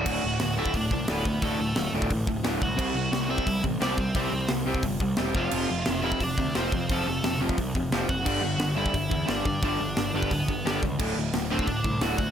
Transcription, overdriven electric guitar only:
0.06 0.22 D2 medium
0.06 0.22 A2 loud
0.06 0.22 D3 loud
0.24 0.39 D2 medium
0.24 0.39 A2 medium
0.41 0.56 D2 medium
0.41 0.56 A2 medium
0.58 0.73 D2 medium
0.58 0.74 A2 loud
0.58 0.74 D3 loud
0.77 0.91 D2 medium
0.77 0.91 A2 medium
0.92 1.07 D2 medium
0.92 1.08 A2 medium
1.09 1.24 D2 medium
1.09 1.25 A2 medium
1.09 1.25 D3 medium
1.26 1.41 D2 medium
1.26 1.41 A2 medium
1.42 1.58 D2 medium
1.42 1.59 A2 loud
1.42 1.59 D3 loud
1.60 1.75 D2 medium
1.60 1.76 A2 medium
1.78 1.92 D2 medium
1.78 1.93 A2 medium
1.95 2.10 D2 medium
1.95 2.10 A2 loud
1.95 2.11 D3 medium
2.11 2.26 D2 medium
2.11 2.26 A2 medium
2.28 2.42 D2 medium
2.28 2.43 A2 medium
2.44 2.60 D2 medium
2.44 2.60 A2 medium
2.44 2.61 D3 medium
2.61 2.76 D2 medium
2.61 2.77 A2 medium
2.77 2.93 C3 medium
2.77 2.94 G3 medium
2.77 2.95 C4 loud
2.94 3.10 C3 medium
2.94 3.11 G3 medium
3.12 3.28 C3 medium
3.12 3.28 G3 medium
3.29 3.45 C3 medium
3.29 3.45 G3 medium
3.29 3.46 C4 loud
3.46 3.62 C3 medium
3.46 3.62 G3 medium
3.64 3.79 C3 medium
3.64 3.80 G3 medium
3.81 3.97 C3 medium
3.81 3.97 G3 medium
3.81 3.98 C4 loud
3.98 4.14 C3 medium
3.98 4.14 G3 medium
4.15 4.31 C3 loud
4.15 4.32 G3 loud
4.15 4.32 C4 loud
4.32 4.48 C3 medium
4.32 4.48 G3 medium
4.49 4.65 C3 medium
4.49 4.65 G3 medium
4.66 4.82 C3 medium
4.66 4.83 G3 medium
4.66 4.83 C4 loud
4.84 4.99 C3 medium
4.84 4.99 G3 medium
5.01 5.17 C3 medium
5.01 5.17 G3 medium
5.18 5.34 C3 medium
5.18 5.34 G3 medium
5.18 5.34 C4 medium
5.35 5.50 F2 loud
5.35 5.51 C3 medium
5.35 5.52 F3 loud
5.51 5.68 F2 medium
5.51 5.69 C3 medium
5.51 5.69 F3 medium
5.71 5.85 F2 medium
5.71 5.85 C3 medium
5.87 6.02 F2 medium
5.87 6.03 C3 medium
6.03 6.19 F2 medium
6.03 6.20 C3 loud
6.03 6.20 F3 loud
6.22 6.37 F2 medium
6.22 6.37 C3 medium
6.39 6.54 F2 medium
6.39 6.54 C3 medium
6.55 6.71 F2 medium
6.55 6.71 C3 medium
6.55 6.72 F3 medium
6.73 6.88 F2 medium
6.73 6.88 C3 medium
6.91 7.06 F2 medium
6.91 7.06 C3 medium
6.91 7.07 F3 loud
7.08 7.22 F2 medium
7.08 7.23 C3 medium
7.24 7.39 F2 medium
7.24 7.39 C3 medium
7.41 7.57 F2 medium
7.41 7.57 C3 medium
7.41 7.57 F3 medium
7.58 7.73 F2 medium
7.58 7.73 C3 medium
7.76 7.91 F2 medium
7.76 7.91 C3 medium
7.93 8.07 F2 medium
7.93 8.07 C3 medium
7.93 8.09 F3 medium
8.08 8.24 F2 medium
8.08 8.24 C3 medium
8.25 8.41 G2 medium
8.25 8.42 D3 loud
8.25 8.42 G3 loud
8.43 8.58 G2 medium
8.43 8.59 D3 medium
8.60 8.75 G2 medium
8.60 8.76 D3 medium
8.76 8.92 G2 medium
8.76 8.93 D3 loud
8.76 8.94 G3 medium
8.94 9.09 G2 medium
8.94 9.09 D3 medium
9.11 9.26 G2 medium
9.11 9.27 D3 medium
9.27 9.44 G2 medium
9.27 9.45 D3 medium
9.27 9.45 G3 medium
9.45 9.61 G2 medium
9.45 9.61 D3 medium
9.64 9.79 G2 medium
9.64 9.80 D3 medium
9.64 9.80 G3 loud
9.81 9.96 G2 medium
9.81 9.96 D3 medium
9.98 10.13 G2 medium
9.98 10.13 D3 medium
10.15 10.31 G2 medium
10.15 10.31 D3 medium
10.15 10.31 G3 loud
10.32 10.47 G2 medium
10.32 10.47 D3 medium
10.49 10.64 G2 medium
10.49 10.64 D3 medium
10.65 10.81 G2 medium
10.65 10.82 D3 medium
10.65 10.82 G3 medium
10.84 10.99 G2 medium
10.84 10.99 D3 medium
10.99 11.16 D2 medium
10.99 11.16 A2 medium
10.99 11.16 D3 medium
11.18 11.33 D2 medium
11.18 11.33 A2 medium
11.34 11.50 D2 medium
11.34 11.50 A2 medium
11.51 11.67 D2 medium
11.51 11.67 A2 medium
11.51 11.67 D3 loud
11.68 11.83 D2 medium
11.68 11.84 A2 medium
11.85 12.00 D2 medium
11.85 12.01 A2 medium
12.01 12.18 D2 medium
12.01 12.18 A2 medium
12.01 12.18 D3 medium
12.19 12.31 D2 medium
12.19 12.31 A2 medium

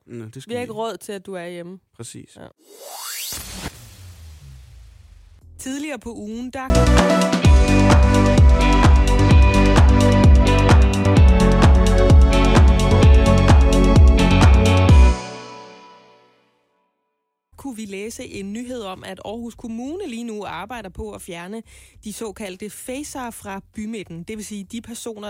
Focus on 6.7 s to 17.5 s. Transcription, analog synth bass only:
6.75 6.84 B1 loud
6.87 6.98 B1 loud
7.45 7.66 G1 medium
7.68 8.00 G1 loud
8.03 8.35 G1 loud
8.38 8.82 G1 medium
8.84 9.17 G1 medium
9.19 9.28 G1 medium
9.31 9.52 G1 loud
9.54 9.86 G1 loud
9.89 10.21 G1 loud
10.24 10.68 G1 medium
10.70 11.03 G2 medium
11.05 11.14 G2 medium
11.17 11.38 F#1 loud
11.40 11.73 F#1 loud
11.75 12.08 F#1 loud
12.10 12.54 F#1 medium
12.56 12.89 F#1 medium
12.91 13.01 F#1 loud
13.03 13.24 F#1 loud
13.26 13.59 F#1 loud
13.61 13.94 F#1 loud
13.96 14.17 F#1 medium
14.19 14.28 F#1 loud
14.31 14.52 F#1 loud
14.54 14.87 F#2 medium
14.89 15.10 B1 loud

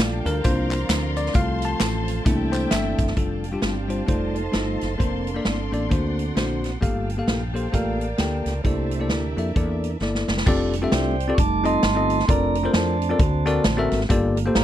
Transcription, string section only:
0.00 1.33 F5 medium
0.00 0.43 G5 medium
0.00 0.43 A5 medium
0.44 1.35 D5 medium
0.44 1.35 A#5 medium
0.44 2.24 C6 medium
1.35 2.25 C5 medium
1.35 2.25 F5 medium
1.35 3.15 A5 medium
2.26 3.16 D5 medium
2.26 3.17 E5 medium
2.26 3.16 G5 medium
3.17 4.07 D5 medium
3.17 4.97 F5 medium
3.17 4.07 G5 medium
3.17 5.88 A5 medium
4.09 4.99 D#5 medium
4.09 6.80 C6 medium
5.01 6.81 D5 medium
5.01 5.91 F5 medium
5.90 6.81 F#5 medium
6.83 8.63 F5 medium
6.83 8.63 G5 medium
6.83 10.44 A5 medium
8.65 10.45 D5 medium
8.65 10.46 E5 medium

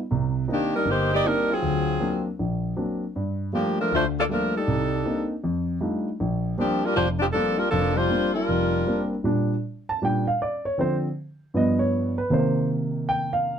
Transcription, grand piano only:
0.11 0.43 C2 medium
0.11 0.43 C3 medium
0.48 0.74 A#3 soft
0.48 0.74 C4 soft
0.48 0.74 D4 soft
0.48 0.74 D#4 medium
0.86 1.18 G1 medium
1.24 1.50 A#3 soft
1.24 1.50 C4 soft
1.24 1.50 D4 soft
1.24 1.50 D#4 medium
1.62 1.95 D2 medium
2.00 2.26 F#3 soft
2.00 2.26 A#3 soft
2.00 2.26 C4 soft
2.00 2.27 D4 medium
2.39 2.72 A#1 medium
2.76 3.02 F#3 soft
2.76 3.03 A#3 soft
2.76 3.03 C4 soft
2.76 3.03 D4 medium
3.16 3.48 G2 medium
3.53 3.79 G3 soft
3.53 3.79 A3 soft
3.53 3.79 A#3 soft
3.53 3.79 F4 medium
3.91 4.24 D2 medium
3.91 4.24 D3 medium
4.29 4.55 G3 soft
4.29 4.55 A3 soft
4.29 4.55 A#3 soft
4.29 4.56 F4 soft
4.68 5.00 C2 medium
5.05 5.31 A#3 soft
5.05 5.32 C4 soft
5.05 5.31 D4 soft
5.05 5.32 D#4 medium
5.44 5.76 F2 medium
5.81 6.07 G3 soft
5.81 6.07 A3 soft
5.81 6.07 D4 soft
5.81 6.07 D#4 soft
5.81 6.07 F4 medium
6.20 6.53 A#1 medium
6.58 6.84 G3 soft
6.58 6.84 A#3 soft
6.58 6.84 C4 soft
6.58 6.84 D4 medium
6.96 7.29 F1 medium
7.34 7.60 G3 soft
7.34 7.60 A#3 soft
7.34 7.60 C4 soft
7.34 7.61 D4 medium
7.72 8.05 F1 medium
8.10 8.36 G3 soft
8.10 8.36 A#3 soft
8.10 8.36 C4 soft
8.10 8.36 D4 soft
8.49 8.81 F1 medium
8.87 9.13 G3 soft
8.87 9.13 A#3 soft
8.87 9.13 C4 soft
8.87 9.13 D4 soft
9.24 9.53 A#2 soft
9.24 9.53 G3 soft
9.24 9.53 D4 medium
9.89 10.01 A5 medium
10.02 10.24 A#2 soft
10.02 10.24 G3 soft
10.02 10.24 D4 medium
10.02 10.27 G5 medium
10.27 10.39 F5 medium
10.42 10.64 D5 medium
10.65 10.77 C#5 medium
10.78 11.06 D3 soft
10.78 11.06 F3 soft
10.78 11.06 C4 medium
10.78 10.95 C5 medium
11.54 12.13 G2 soft
11.54 12.14 F3 soft
11.54 12.14 B3 medium
11.54 11.79 D#5 medium
11.79 12.14 C#5 medium
12.18 12.30 B4 medium
12.30 13.59 C3 soft
12.30 13.59 D#3 soft
12.30 13.59 A#3 medium
12.30 12.67 C5 medium
13.09 13.31 G5 medium
13.33 13.59 F5 medium

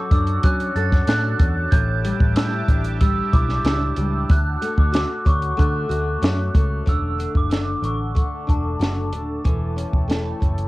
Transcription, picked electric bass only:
0.11 0.37 F#2 medium
0.44 0.69 F#3 loud
0.76 1.01 F#2 loud
1.08 1.33 A2 loud
1.40 1.66 E2 medium
1.73 2.11 A1 loud
2.20 2.33 A1 medium
2.36 2.62 A2 loud
2.69 3.20 A1 medium
3.34 3.59 B1 loud
3.64 3.91 C#2 loud
3.98 4.23 C#2 medium
4.30 4.56 D2 loud
4.78 5.04 D2 medium
5.26 5.52 D2 loud
5.59 5.84 D3 loud
5.90 6.16 D2 medium
6.22 6.48 F#2 medium
6.55 6.81 C#2 medium
6.87 7.26 E1 medium
7.35 7.74 F#1 medium
7.82 8.22 A1 medium
8.49 8.75 E1 medium
8.80 9.12 F#1 medium
9.12 9.38 D#1 medium
9.45 9.84 E1 medium
9.93 10.32 E1 medium
10.42 10.67 F#1 medium

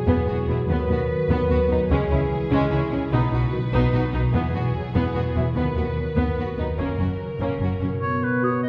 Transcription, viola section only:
0.07 0.26 B3 soft
0.28 0.36 B3 soft
0.49 0.57 B3 soft
0.69 0.88 B3 soft
0.89 0.97 B3 soft
1.30 1.49 B3 medium
1.50 1.58 B3 soft
1.70 1.78 B3 soft
1.91 2.09 C#4 medium
2.11 2.19 C#4 soft
2.51 2.70 C#4 medium
2.71 2.79 C#4 soft
2.91 2.99 C#4 soft
3.12 3.31 D#4 medium
3.32 3.40 D#4 soft
3.74 3.92 D#4 medium
3.94 4.02 D#4 soft
4.14 4.22 D#4 soft
4.34 4.53 B3 soft
4.55 4.63 B3 soft
4.95 5.14 B3 medium
5.15 5.23 B3 soft
5.35 5.43 B3 soft
5.56 5.75 B3 soft
5.76 5.84 B3 soft
6.16 6.36 B3 soft
6.37 6.45 B3 soft
6.57 6.65 B3 soft
6.78 6.98 C#4 soft
6.99 7.07 C#4 soft
7.41 7.59 C#4 soft
7.60 7.68 C#4 soft
7.82 7.90 C#4 soft

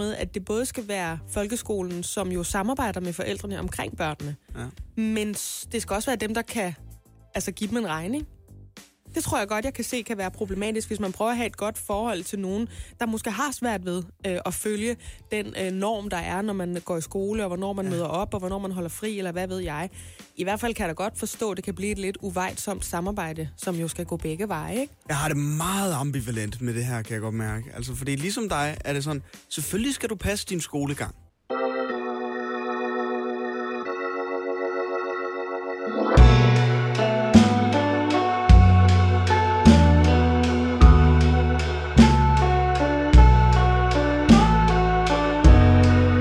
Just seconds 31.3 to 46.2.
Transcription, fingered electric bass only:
36.17 37.30 B2 medium
37.34 38.46 G#2 medium
38.49 39.62 F#2 medium
39.65 40.78 E2 medium
40.82 41.94 D#2 medium
41.96 43.09 C#2 medium
43.14 44.26 B1 medium
44.28 45.41 A1 medium
45.45 46.21 F#1 medium

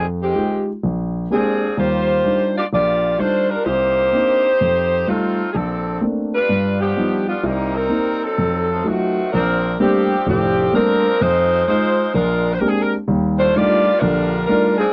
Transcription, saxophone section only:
0.22 0.65 D#3 medium
0.22 0.65 G#3 medium
0.22 0.66 C4 medium
0.22 0.66 G4 medium
1.32 1.75 F3 medium
1.32 1.75 C4 medium
1.32 1.75 D4 medium
1.32 1.76 G#4 medium
1.79 2.53 A#3 medium
1.79 2.53 F4 medium
1.79 2.53 G4 medium
1.79 2.53 C5 medium
2.57 2.65 A#3 medium
2.57 2.64 F4 medium
2.57 2.65 G4 medium
2.57 2.65 D5 medium
2.73 3.17 A#3 medium
2.73 3.17 F4 medium
2.73 3.17 G4 medium
2.73 3.17 D5 medium
3.19 3.50 A3 medium
3.19 3.48 D4 medium
3.19 3.49 F4 medium
3.19 3.50 C5 medium
3.50 3.66 G3 medium
3.50 3.66 D4 medium
3.50 3.66 F4 medium
3.50 3.66 A#4 medium
3.65 4.60 A#3 medium
3.65 5.07 D#4 medium
3.65 5.07 G4 medium
3.65 5.07 C5 medium
5.08 5.51 A3 medium
5.08 5.51 C4 medium
5.08 5.51 D#4 medium
5.08 5.51 F4 medium
5.52 6.03 C4 medium
5.52 5.56 G#4 medium
5.52 6.03 A4 medium
5.56 6.03 F3 medium
5.56 6.03 D4 medium
6.34 6.78 G3 medium
6.34 6.78 D4 medium
6.34 6.78 F4 medium
6.34 6.78 B4 medium
6.80 7.24 F3 medium
6.80 7.24 B3 medium
6.80 7.24 D4 medium
6.80 7.24 G4 medium
7.29 7.43 G3 medium
7.29 7.43 B3 medium
7.29 7.43 D4 medium
7.29 7.43 F4 medium
7.45 7.74 G3 medium
7.45 7.75 A#3 medium
7.45 7.75 C4 medium
7.45 7.75 D#4 medium
7.75 8.22 G3 medium
7.75 8.22 C4 medium
7.75 8.22 D#4 medium
7.75 8.22 A#4 medium
8.24 8.86 F#3 medium
8.24 8.70 C4 medium
8.24 8.70 D#4 medium
8.24 8.86 A4 medium
8.71 8.85 A3 medium
8.71 8.85 C4 medium
8.71 8.85 D#4 medium
8.71 8.85 F4 medium
8.88 9.33 D#3 medium
8.88 9.33 A3 medium
8.88 9.32 C4 medium
8.88 9.33 F#4 medium
9.32 9.76 F3 medium
9.32 9.76 C4 medium
9.32 9.76 D4 medium
9.32 9.76 A#4 medium
9.80 10.27 F3 medium
9.80 10.26 C4 medium
9.80 10.26 D4 medium
9.80 10.27 G4 medium
10.29 10.71 F3 medium
10.29 10.72 C4 medium
10.29 10.71 D4 medium
10.29 10.71 G4 medium
10.75 11.21 F3 medium
10.75 11.21 C4 medium
10.75 11.21 D4 medium
10.75 11.21 A#4 loud
11.21 11.67 G#3 medium
11.21 11.67 D#4 medium
11.21 11.67 F4 medium
11.21 11.67 C5 medium
11.68 12.11 G#3 medium
11.68 12.11 D#4 medium
11.68 12.11 F4 medium
11.68 12.11 C5 medium
12.15 12.52 G#3 medium
12.15 12.53 D4 medium
12.15 12.52 F4 medium
12.15 12.52 A#4 medium
12.54 12.59 C5 medium
12.59 12.68 A#4 medium
12.69 12.80 G#4 medium
12.82 12.93 A#4 medium
13.39 13.54 A3 medium
13.39 13.53 D4 medium
13.39 13.54 F4 medium
13.39 13.54 C5 medium
13.56 14.02 A#3 medium
13.56 13.99 F4 medium
13.56 14.02 G4 medium
13.56 14.02 D5 loud
14.00 14.45 G3 medium
14.00 14.45 D4 medium
14.00 14.45 F4 medium
14.00 14.45 A#4 medium
14.46 14.76 G3 medium
14.46 14.76 D4 medium
14.46 14.76 F4 medium
14.46 14.76 A#4 medium
14.78 14.93 F3 medium
14.78 14.93 C4 medium
14.78 14.93 D4 medium
14.78 14.93 G#4 medium

